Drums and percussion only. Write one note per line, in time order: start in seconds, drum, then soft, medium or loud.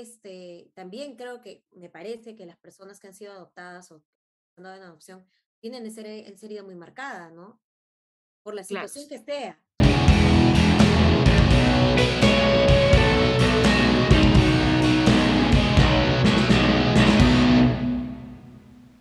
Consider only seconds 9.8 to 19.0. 9.83 kick medium
9.83 open hi-hat medium
10.08 kick loud
10.08 open hi-hat medium
10.55 open hi-hat medium
10.79 snare loud
10.79 open hi-hat medium
11.26 kick medium
11.26 open hi-hat medium
11.38 kick medium
11.51 kick loud
11.51 open hi-hat medium
11.98 open hi-hat medium
12.22 snare loud
12.22 open hi-hat medium
12.69 kick medium
12.69 open hi-hat soft
12.93 kick loud
12.93 open hi-hat medium
13.39 open hi-hat medium
13.64 snare loud
13.64 open hi-hat medium
14.11 kick medium
14.11 open hi-hat medium
14.23 kick medium
14.35 kick loud
14.35 open hi-hat medium
14.82 open hi-hat soft
15.06 snare loud
15.06 open hi-hat medium
15.52 kick medium
15.52 open hi-hat medium
15.77 kick loud
15.77 snare medium
16.25 snare medium
16.37 snare medium
16.49 snare medium
16.96 snare loud
17.08 snare medium
17.19 kick medium
17.19 crash medium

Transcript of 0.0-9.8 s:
este, también creo que me parece que las personas que han sido adoptadas o han dado en adopción tienen esa serie muy marcada, ¿no? Por la situación que sea, o